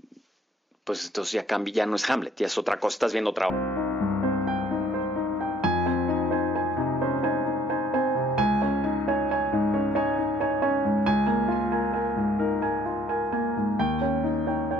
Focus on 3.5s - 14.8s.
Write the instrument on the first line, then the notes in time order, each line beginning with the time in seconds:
grand piano
Already playing: C2 C4 D#4 F4 C5
3.53 C5
3.76 D#4
4.00 G2
4.23 C4 C5
4.47 G5
4.71 D#4
4.94 C5
5.16 D#4
5.41 G5
5.64 F2 G#5
5.86 C4 C5 G#5
6.08 D#4
6.31 D#4 C5 G#5
6.55 C5 G#5
6.77 C3 D#4
7.02 C#4 C5
7.23 D#4 C5 G#5
7.45 D#4
7.69 D#4 C5 G#5
7.94 C4 C5 G#5
8.15 C3
8.38 C#2 G#5
8.62 C#4 C#5 G#5
8.84 D#4
9.08 D#4 C#5 G#5
9.31 C#5 G#5
9.52 G#2 D#4
9.74 C#4 C#5
9.95 D#4 C#5 G#5
10.18 D#4
10.40 D#4 C#5 G#5
10.62 C#4 C#5 G#5
10.85 G#2
11.06 C#2 G#5
11.27 A#3 A#4 G#5
11.48 F4
11.71 A#4 G#5
11.93 A#4 G#5
12.16 G#2
12.39 D#4 A#4
12.61 A#4 G#5
12.86 F4
13.09 A#4 G#5
13.32 A#3 A#4 G#5
13.57 G#2
13.79 D#2 G5
14.01 C#4 C#5 G5
14.24 D#4
14.47 D#4 C#5 G5
14.71 C#5 G5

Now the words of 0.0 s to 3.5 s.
pues entonces ya cambia, ya no es Hamlet, ya es otra cosa, estás viendo otra